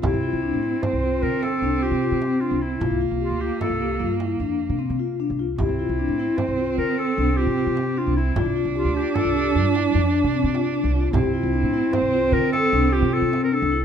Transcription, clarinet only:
\new Staff \with { instrumentName = "Clarinet" } { \time 7/4 \key f \major \tempo 4 = 151 e'2 c''4 bes'8 a'4 g'4. f'8 e'8~ | e'8 r8 f'8 g'8 a'4. r2. r8 | e'2 c''4 bes'8 a'4 g'4. f'8 e'8~ | e'8 r8 f'8 g'8 a'4. r2. r8 |
e'2 c''4 bes'8 a'4 g'8 a'8. bes'16 a'8. r16 | }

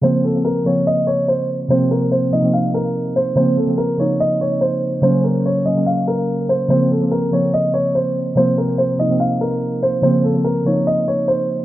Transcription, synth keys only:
\new Staff \with { instrumentName = "Synth keys" } { \clef bass \time 4/4 \key bes \minor \tempo 4 = 144 <des f bes c'>8 r16 <des f bes c'>8 r16 <des f bes c'>4~ <des f bes c'>16 r4 r16 | <c f bes c'>4 r8 <c f bes ees'>16 <c f bes c'>4~ <c f bes c'>16 r4 | <des f bes c'>8 r16 <des f bes c'>8 r16 <des f bes ees'>4~ <des f bes ees'>16 r4 r16 | <des ges bes des'>4 r8 <des ges bes des'>16 <des ges bes des'>4~ <des ges bes des'>16 r4 |
<des f bes c'>8 r16 <des f bes c'>8 r16 <des f bes c'>4~ <des f bes c'>16 r4 r16 | <c f bes c'>4 r8 <c f bes ees'>16 <c f bes c'>4~ <c f bes c'>16 r4 | <des f bes c'>8 r16 <des f bes c'>8 r16 <des f bes ees'>4~ <des f bes ees'>16 r4 r16 | }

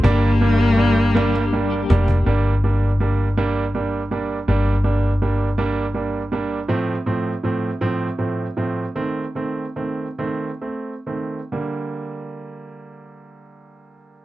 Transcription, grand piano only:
\new Staff \with { instrumentName = "Grand piano" } { \time 6/8 \key g \minor \tempo 4. = 54 <g bes d'>8 <g bes d'>8 <g bes d'>8 <g bes d'>8 <g bes d'>8 <g bes d'>8 | <g bes d'>8 <g bes d'>8 <g bes d'>8 <g bes d'>8 <g bes d'>8 <g bes d'>8 | <g bes d'>8 <g bes d'>8 <g bes d'>8 <g bes d'>8 <g bes d'>8 <g bes d'>8 | <a, f a c'>8 <a, f a c'>8 <a, f a c'>8 <a, f a c'>8 <a, f a c'>8 <a, f a c'>8 |
<ees a c'>8 <ees a c'>8 <ees a c'>8 <ees a c'>8 <a c'>8 <ees a c'>8 | <d g bes>2. | }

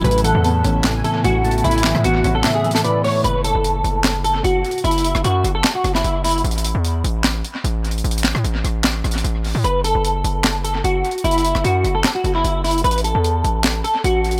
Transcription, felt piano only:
\new Staff \with { instrumentName = "Felt piano" } { \clef bass \time 4/4 \key fis \minor \tempo 4 = 150 a,8 e8 b8 cis'8 a,8 e8 a,8 a8 | a,8 e8 b8 cis'8 a,8 e8 a,8 a8 | r1 | r1 |
r1 | r1 | r1 | r1 |
r1 | }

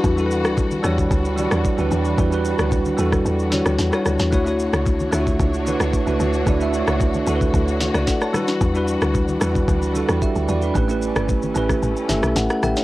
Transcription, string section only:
\new Staff \with { instrumentName = "String section" } { \time 4/4 \key e \dorian \tempo 4 = 112 << { <e d'>1~ | <e d'>1 | <a d' cis''>1~ | <a d' cis''>2.~ <a d' cis''>8 <e d'>8~ |
<e d'>1 | <a cis'>1 | } \\ { <g fis'>1~ | <g fis'>1 | fis'1~ | fis'2.~ fis'8 g8~ |
g1~ | g1 | } >> }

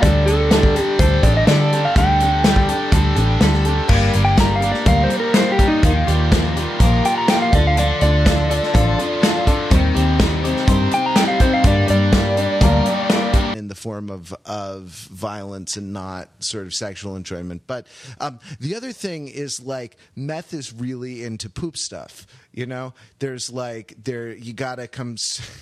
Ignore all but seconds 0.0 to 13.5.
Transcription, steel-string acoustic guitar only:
\new Staff \with { instrumentName = "Steel-string acoustic guitar" } { \time 4/4 \key g \minor \tempo 4 = 124 <d g d' g' a'>8 <d' g' a'>8 <d g d' g' a'>8 <d' g' a'>8 <g d' g' a'>8 <d' g' a'>8 <d g d' g' a'>8 <d' g' a'>8 | <d g d' g' a'>8 <d' g' a'>8 <d g d' g' a'>8 <d' g' a'>8 <g d' g' a'>8 <d' g' a'>8 <d g d' g' a'>8 <d' g' a'>8 | <g, d g bes g' bes'>8 <g bes g' bes'>8 <g bes g' bes'>8 <g bes g' bes'>8 <g, d g bes g' bes'>8 <g bes g' bes'>8 <g bes g' bes'>8 <g bes g' bes'>8 | <ees f bes f' g'>8 <bes f' g'>8 <f bes f' g'>8 <bes f' g'>8 <ees f bes f' g'>8 <bes f' g'>8 <f bes f' g'>8 <d' f' a'>8 |
<d f d' f' a'>8 <d' f' a'>8 <f d' f' a'>8 <d' f' a'>8 <d f d' f' a'>8 <d' f' a'>8 <f d' f' a'>8 <d' f' a'>8 | <ees g c' ees' g'>8 <c' ees' g'>8 <g c' ees' g'>8 <c' ees' g'>8 <ees g c' ees' g'>8 <c' ees' g'>8 <g c' ees' g'>8 <c' ees' g'>8 | <g, d g bes d' g'>8 <g bes d' g'>8 <g bes d' g'>8 <g bes d' g'>8 <g, d g bes d' g'>8 <g bes d' g'>8 <g bes d' g'>8 <g bes d' g'>8 | }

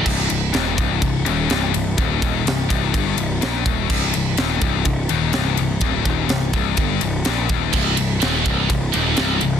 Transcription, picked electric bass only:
\new Staff \with { instrumentName = "Picked electric bass" } { \clef bass \time 4/4 \key c \minor \tempo 4 = 125 c,,8 c,,8 ees,,8 c,,8 c,,8 ees,,8 c,,8 c,,8 | d,,8 ees,,8 c,,8 c,,8 g,,8 c,,8 bes,,8 ees,,8 | c,,8 c,,8 ees,,8 c,,8 c,,8 ees,,8 c,,8 c,,8 | d,,8 ees,,8 c,,8 c,,8 g,,8 c,,8 bes,,8 ees,,8 |
c,,8 c,,8 ees,,8 c,,8 c,,8 ees,,8 c,,8 c,,8 | }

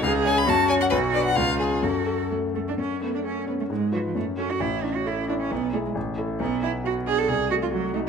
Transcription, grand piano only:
\new Staff \with { instrumentName = "Grand piano" } { \time 2/4 \key fis \minor \tempo 4 = 134 cis,8 <cis' cis''>8 fis,8 <cis' cis''>8 | b,,8 <d' b'>8 cis,8 <cis' gis'>8 | fis,8 a'8 a8 a'8 | fis,8 a8 a'8 cis'8 |
gis,8 <eis' b'>8 fis,8 <fis' a'>8 | a,,8 cis'8 a'8 e'8 | b,,8 <e' gis'>8 a,,8 <e' a'>8 | b,,8 b8 fis'8 d'8 |
c,8 a8 ges'8 ees'8 | }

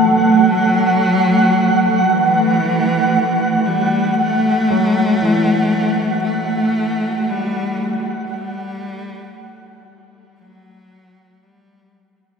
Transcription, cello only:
\new Staff \with { instrumentName = "Cello" } { \clef bass \time 4/4 \key fis \phrygian \tempo 4 = 58 fis2 e4. g8 | a2 a4 g8. r16 | g4. r8 fis4 g8. r16 | }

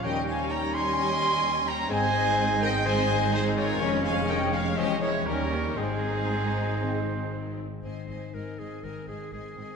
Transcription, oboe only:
\new Staff \with { instrumentName = "Oboe" } { \time 4/4 \key aes \major \tempo 4 = 123 des''2.~ des''8 r8 | c''2 c''4 c''4 | des''2 des''4 des''4 | c''2.~ c''8 r8 |
r1 | }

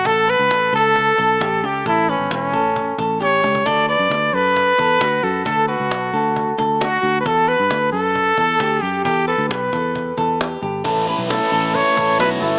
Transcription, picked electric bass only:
\new Staff \with { instrumentName = "Picked electric bass" } { \clef bass \time 4/4 \key a \mixolydian \tempo 4 = 134 a,,8. cis,16 a,,8 cis,4 b,,8 a,,8 cis,8 | a,,8. g,,16 e,,8 a,,4 a,,4 cis,8 | d,8. fis,16 d,8 fis,4 e,8 d,8 fis,8 | d,8. cis,16 b,,8 d,4 d,4 d,8 |
e,8. g,16 d,8 fis,4 e,8 d,8 fis,8 | e,8. d,16 b,,8 e,4 e,4 g,,8 | a,,8. b,,8 r16 a,,8. r16 a,,8 b,,8 g,,8 | }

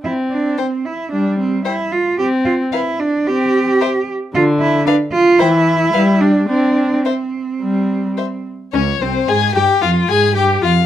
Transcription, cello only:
\new Staff \with { instrumentName = "Cello" } { \time 4/4 \key c \major \tempo 4 = 111 e'8 d'8 c'8 e'8 d'8 c'8 e'8 f'8 | g'8 f'8 e'8 d'8 g'4. r8 | f'8 e'8 d'8 f'8 e'4. d'8 | d'4 c'2~ c'8 r8 |
\key f \minor des,8 c,8 aes,8 g,8 f,8 aes,8 g,8 f,8 | }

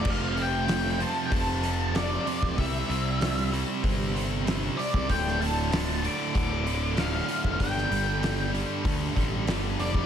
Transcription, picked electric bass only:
\new Staff \with { instrumentName = "Picked electric bass" } { \clef bass \time 4/4 \key f \major \tempo 4 = 96 f,,2 f,,4.~ f,,16 d,,16 | c,8 c,4. g,,4.~ g,,16 c,16 | d,,2 d,,4.~ d,,16 f,,16 | g,,8 g,,4. d,8 a,,8 g,,8 f,,8 | }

